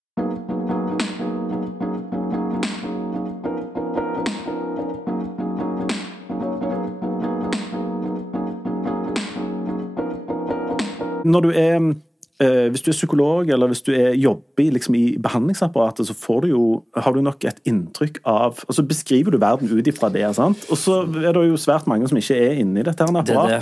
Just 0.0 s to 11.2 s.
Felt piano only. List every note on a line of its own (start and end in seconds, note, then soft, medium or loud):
0.17 0.29 F#3 medium
0.17 0.30 A#3 medium
0.17 0.30 B3 medium
0.17 0.30 D#4 medium
0.17 0.30 G#4 medium
0.48 0.66 F#3 medium
0.48 0.66 A#3 medium
0.48 0.67 B3 medium
0.48 0.67 D#4 medium
0.48 0.67 G#4 medium
0.69 0.86 F#3 medium
0.69 0.87 A#3 medium
0.69 0.87 B3 medium
0.69 0.87 D#4 medium
0.69 0.87 G#4 medium
0.89 1.08 F#3 medium
0.89 1.08 A#3 medium
0.89 1.08 B3 medium
0.89 1.08 D#4 medium
0.89 1.09 G#4 medium
1.19 1.48 F#3 medium
1.19 1.49 A#3 medium
1.19 1.49 B3 medium
1.19 1.49 D#4 medium
1.19 1.49 G#4 medium
1.50 1.61 F#3 medium
1.50 1.62 A#3 medium
1.50 1.62 B3 medium
1.50 1.62 D#4 medium
1.50 1.62 G#4 medium
1.80 1.93 F#3 medium
1.80 1.93 A#3 medium
1.80 1.93 C#4 medium
1.80 1.94 D#4 medium
1.80 1.94 G#4 medium
2.12 2.29 F#3 medium
2.12 2.30 A#3 medium
2.12 2.30 C#4 medium
2.12 2.30 D#4 medium
2.12 2.30 G#4 medium
2.32 2.50 F#3 medium
2.32 2.50 A#3 medium
2.32 2.50 C#4 medium
2.32 2.50 D#4 medium
2.32 2.51 G#4 loud
2.53 2.71 F#3 medium
2.53 2.71 A#3 medium
2.53 2.71 C#4 medium
2.53 2.72 D#4 medium
2.53 2.72 G#4 medium
2.82 3.12 F#3 medium
2.82 3.12 A#3 medium
2.82 3.12 C#4 medium
2.82 3.12 D#4 medium
2.82 3.13 G#4 medium
3.14 3.25 F#3 medium
3.14 3.25 A#3 medium
3.14 3.25 C#4 medium
3.14 3.25 D#4 medium
3.14 3.26 G#4 medium
3.43 3.56 F3 medium
3.43 3.56 B3 medium
3.43 3.56 C#4 medium
3.43 3.57 D#4 medium
3.43 3.57 A#4 medium
3.75 3.93 F3 medium
3.75 3.93 B3 medium
3.75 3.93 C#4 medium
3.75 3.93 D#4 medium
3.75 3.94 A#4 medium
3.95 4.13 F3 medium
3.95 4.13 B3 medium
3.95 4.13 C#4 medium
3.95 4.14 D#4 medium
3.95 4.14 A#4 loud
4.16 4.34 F3 medium
4.16 4.34 B3 medium
4.16 4.35 C#4 medium
4.16 4.35 D#4 medium
4.16 4.35 A#4 medium
4.45 4.75 F3 medium
4.45 4.75 B3 medium
4.45 4.75 C#4 medium
4.45 4.76 D#4 medium
4.45 4.76 A#4 medium
4.77 4.88 F3 medium
4.77 4.88 B3 medium
4.77 4.88 C#4 medium
4.77 4.89 D#4 medium
4.77 4.89 A#4 medium
5.07 5.19 F#3 medium
5.07 5.19 A#3 medium
5.07 5.20 C#4 medium
5.07 5.20 D#4 medium
5.07 5.20 G#4 medium
5.38 5.56 F#3 medium
5.38 5.56 A#3 medium
5.38 5.56 C#4 medium
5.38 5.56 D#4 medium
5.38 5.57 G#4 medium
5.58 5.76 F#3 medium
5.58 5.76 A#3 medium
5.58 5.77 C#4 medium
5.58 5.77 D#4 medium
5.58 5.77 G#4 loud
5.79 5.97 F#3 medium
5.79 5.98 A#3 medium
5.79 5.98 C#4 medium
5.79 5.98 D#4 medium
5.79 5.98 G#4 medium
6.29 6.39 F#3 medium
6.29 6.39 A#3 medium
6.29 6.40 C#4 medium
6.29 6.40 D#4 medium
6.29 6.40 G#4 medium
6.40 6.51 F#3 medium
6.40 6.51 A#3 medium
6.40 6.52 C#4 medium
6.40 6.52 D#4 medium
6.40 6.52 C#5 medium
6.61 6.69 F#3 medium
6.61 6.69 A#3 medium
6.61 6.70 C#4 medium
6.61 6.70 D#4 medium
6.61 6.70 C#5 medium
6.70 6.83 F#3 medium
6.70 6.83 A#3 medium
6.70 6.83 B3 medium
6.70 6.83 D#4 medium
6.70 6.84 G#4 medium
7.02 7.19 F#3 medium
7.02 7.19 A#3 medium
7.02 7.20 B3 medium
7.02 7.20 D#4 medium
7.02 7.20 G#4 medium
7.22 7.39 F#3 medium
7.22 7.40 A#3 medium
7.22 7.40 B3 medium
7.22 7.40 D#4 medium
7.22 7.40 G#4 loud
7.42 7.61 F#3 medium
7.42 7.61 A#3 medium
7.42 7.61 B3 medium
7.42 7.61 D#4 medium
7.42 7.62 G#4 medium
7.72 8.01 F#3 medium
7.72 8.02 A#3 medium
7.72 8.02 B3 medium
7.72 8.02 D#4 medium
7.72 8.02 G#4 medium
8.04 8.14 F#3 medium
8.04 8.15 A#3 medium
8.04 8.15 B3 medium
8.04 8.15 D#4 medium
8.04 8.15 G#4 medium
8.33 8.46 F#3 medium
8.33 8.46 A#3 medium
8.33 8.46 C#4 medium
8.33 8.47 D#4 medium
8.33 8.47 G#4 medium
8.65 8.82 F#3 medium
8.65 8.83 A#3 medium
8.65 8.83 C#4 medium
8.65 8.83 D#4 medium
8.65 8.83 G#4 medium
8.85 9.03 F#3 medium
8.85 9.03 A#3 medium
8.85 9.03 C#4 medium
8.85 9.04 D#4 medium
8.85 9.04 G#4 loud
9.06 9.24 F#3 medium
9.06 9.24 A#3 medium
9.06 9.24 C#4 medium
9.06 9.25 D#4 medium
9.06 9.25 G#4 medium
9.35 9.65 F#3 medium
9.35 9.65 A#3 medium
9.35 9.65 C#4 medium
9.35 9.65 D#4 medium
9.35 9.66 G#4 medium
9.67 9.78 F#3 medium
9.67 9.78 A#3 medium
9.67 9.78 C#4 medium
9.67 9.79 D#4 medium
9.67 9.79 G#4 medium
9.97 10.09 F3 medium
9.97 10.09 B3 medium
9.97 10.10 C#4 medium
9.97 10.10 D#4 medium
9.97 10.10 A#4 medium
10.28 10.46 F3 medium
10.28 10.46 B3 medium
10.28 10.46 C#4 medium
10.28 10.46 D#4 medium
10.28 10.47 A#4 medium
10.48 10.66 F3 medium
10.48 10.66 B3 medium
10.48 10.67 C#4 medium
10.48 10.67 D#4 medium
10.48 10.67 A#4 loud
10.69 10.87 F3 medium
10.69 10.87 B3 medium
10.69 10.88 C#4 medium
10.69 10.88 D#4 medium
10.69 10.88 A#4 medium
10.99 11.24 F3 medium
10.99 11.24 B3 medium
10.99 11.24 C#4 medium
10.99 11.24 D#4 medium
10.99 11.24 A#4 medium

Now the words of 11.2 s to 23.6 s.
når du er hvis du er psykolog eller hvis du er, jobber liksom, i behandlingsapparatet, så får du jo, har du nok et inntrykk av og Så beskriver du verden ut ifra det. sant? Og så er det jo svært mange som ikke er inne i dette her apparatet.